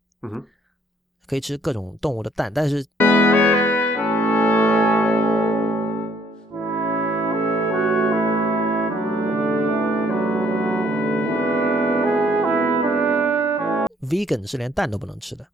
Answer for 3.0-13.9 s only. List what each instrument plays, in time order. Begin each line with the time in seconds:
Already playing: bass trombone E2, french horn G#3, trumpet B3 B4, trombone B3
3.33 trumpet C#5
3.54 trumpet B4
3.96 bass trombone A1, french horn A3, trombone C#4, trumpet C#4 A4
6.52 bass trombone A1, trombone E3, french horn C#4, trumpet E4 C#5
7.32 trumpet A4
7.72 french horn A3, trumpet F#4
8.12 trumpet E4
8.90 bass trombone A1, trombone F#3, french horn A3, trumpet D4 D5
9.30 trombone D3
9.70 trombone E3
10.08 trombone F#3, trumpet B4
10.47 trombone F#3
10.86 trombone D3
11.26 bass trombone G#1, trombone E3, french horn B3, trumpet D4
12.05 trumpet G#4
12.44 french horn B3, trumpet E4
12.83 trumpet D4
13.59 bass trombone A1, trombone E3, french horn A3, trumpet C#4 C#5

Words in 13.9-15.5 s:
vegan 是连蛋都不能吃的。